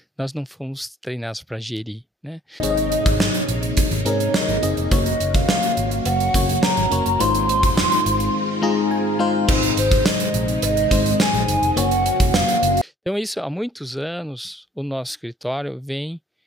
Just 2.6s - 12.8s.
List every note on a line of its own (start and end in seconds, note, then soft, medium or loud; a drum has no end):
2.60 2.95 G#1 loud
2.60 3.45 G#2 medium
2.60 4.87 C3 medium
2.60 4.87 D#3 medium
2.60 7.16 A#3 medium
2.60 2.62 C4 medium
2.60 3.48 C4 medium
2.60 2.63 D#4 medium
2.60 4.88 D#4 medium
2.60 3.48 D#4 medium
2.60 2.63 G#4 medium
2.60 3.48 G#4 medium
2.60 4.92 C#5 medium
2.60 2.70 D#5 medium
2.60 3.49 D#5 loud
2.60 closed hi-hat medium
2.70 3.52 D#5 medium
2.77 closed hi-hat soft
2.92 closed hi-hat medium
3.06 3.27 G#1 medium
3.06 kick loud
3.06 closed hi-hat soft
3.20 snare loud
3.34 closed hi-hat medium
3.49 3.70 A#1 medium
3.49 closed hi-hat medium
3.63 closed hi-hat soft
3.77 kick medium
3.77 closed hi-hat medium
3.91 4.02 G#1 loud
3.91 closed hi-hat soft
4.05 4.27 G#2 medium
4.05 4.48 C4 medium
4.05 4.48 D#4 medium
4.05 4.49 G#4 medium
4.05 4.49 A#4 medium
4.05 4.37 C#5 medium
4.05 closed hi-hat medium
4.20 closed hi-hat soft
4.34 4.92 D#5 medium
4.34 snare loud
4.48 4.59 G#1 medium
4.48 closed hi-hat soft
4.62 4.74 F#1 medium
4.62 4.84 C4 medium
4.62 4.84 D#4 medium
4.62 4.84 G#4 medium
4.62 4.84 D#5 medium
4.62 closed hi-hat medium
4.77 4.88 F1 medium
4.77 closed hi-hat soft
4.91 5.13 F#1 loud
4.91 7.18 C#3 medium
4.91 7.18 F#3 medium
4.91 5.77 A#3 medium
4.91 5.77 C#4 medium
4.91 7.18 F#4 medium
4.91 5.77 F#4 medium
4.91 5.77 C#5 medium
4.91 5.37 D#5 loud
4.91 kick loud
4.91 closed hi-hat medium
4.91 cowbell medium
5.06 closed hi-hat medium
5.20 5.42 F#1 medium
5.20 closed hi-hat medium
5.34 6.05 F5 loud
5.34 kick loud
5.34 closed hi-hat soft
5.49 snare loud
5.49 cowbell medium
5.63 closed hi-hat medium
5.77 5.99 G#1 medium
5.77 closed hi-hat medium
5.91 closed hi-hat soft
6.05 6.27 F#1 medium
6.05 6.64 F#5 loud
6.05 closed hi-hat medium
6.05 cowbell medium
6.20 closed hi-hat soft
6.34 6.56 F#1 medium
6.34 6.77 A#3 medium
6.34 6.77 C#4 medium
6.34 6.77 F#4 medium
6.34 6.77 C#5 medium
6.34 kick medium
6.34 closed hi-hat medium
6.49 closed hi-hat medium
6.63 7.22 A#5 loud
6.63 snare loud
6.63 cowbell medium
6.77 6.88 G#1 medium
6.77 closed hi-hat soft
6.91 7.02 F1 medium
6.91 7.13 A#3 medium
6.91 7.13 C#4 medium
6.91 7.13 F#4 medium
6.91 7.13 C#5 medium
6.91 closed hi-hat medium
7.06 7.17 F#1 medium
7.06 closed hi-hat medium
7.19 7.63 G#1 loud
7.19 8.02 G#2 medium
7.19 9.46 D#3 medium
7.19 8.05 G#3 medium
7.19 9.46 G#3 medium
7.19 9.47 C4 medium
7.19 8.05 D#4 medium
7.19 9.46 F4 medium
7.19 8.05 F4 medium
7.19 8.06 C5 medium
7.19 8.92 C6 loud
7.19 closed hi-hat medium
7.19 cowbell medium
7.35 closed hi-hat medium
7.49 closed hi-hat medium
7.63 7.85 F1 medium
7.63 kick medium
7.63 closed hi-hat medium
7.77 snare loud
7.77 cowbell medium
7.92 closed hi-hat medium
8.06 8.27 G#1 medium
8.06 closed hi-hat medium
8.20 closed hi-hat soft
8.62 9.05 G#3 medium
8.62 9.05 D#4 medium
8.62 9.05 F4 medium
8.62 9.06 G#4 loud
8.62 8.89 A#5 medium
8.91 9.18 G#5 medium
9.19 9.41 G#3 medium
9.19 9.41 D#4 medium
9.19 9.41 F4 medium
9.19 9.42 C5 medium
9.19 9.46 F5 medium
9.48 9.70 G#1 loud
9.48 10.30 G#2 medium
9.48 11.75 C3 medium
9.48 11.75 D#3 medium
9.48 10.33 G#3 medium
9.48 11.75 G#3 medium
9.48 10.34 C4 medium
9.48 10.34 D#4 medium
9.48 11.75 D#4 medium
9.48 10.34 C5 medium
9.48 kick loud
9.48 crash loud
9.48 cowbell medium
9.63 closed hi-hat medium
9.77 9.99 G#1 medium
9.77 10.04 C5 medium
9.77 closed hi-hat medium
9.91 kick loud
9.91 closed hi-hat medium
10.06 10.60 D#5 medium
10.06 snare loud
10.06 tambourine medium
10.06 cowbell medium
10.20 closed hi-hat medium
10.34 10.56 A#1 medium
10.34 closed hi-hat medium
10.48 closed hi-hat medium
10.62 10.84 G#1 medium
10.62 11.17 D#5 loud
10.62 closed hi-hat medium
10.62 cowbell medium
10.77 closed hi-hat medium
10.91 11.13 G#1 medium
10.91 11.55 G#3 medium
10.91 11.55 C4 medium
10.91 11.55 D#4 medium
10.91 11.56 C5 medium
10.91 kick medium
10.91 closed hi-hat medium
11.06 closed hi-hat medium
11.20 11.80 G#5 loud
11.20 snare loud
11.20 tambourine medium
11.20 cowbell medium
11.34 11.45 A#1 medium
11.34 closed hi-hat soft
11.48 11.59 F#1 medium
11.48 closed hi-hat medium
11.62 11.73 F1 medium
11.62 closed hi-hat medium
11.76 12.09 F#1 medium
11.76 12.81 C#3 medium
11.76 12.81 F#3 medium
11.76 12.62 A#3 medium
11.76 12.81 A#3 medium
11.76 12.62 C#4 medium
11.76 12.62 F#4 medium
11.76 12.81 F#4 medium
11.76 12.63 C#5 medium
11.76 12.37 F#5 loud
11.76 closed hi-hat medium
11.76 cowbell medium
11.91 closed hi-hat medium
12.06 closed hi-hat medium
12.20 12.41 F1 medium
12.20 kick loud
12.20 closed hi-hat medium
12.34 12.81 F5 loud
12.34 snare loud
12.34 tambourine medium
12.34 cowbell medium
12.49 closed hi-hat medium
12.62 12.81 F#1 medium
12.62 closed hi-hat medium
12.77 closed hi-hat medium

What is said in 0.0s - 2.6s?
nós não fomos treinados para gerir. Né?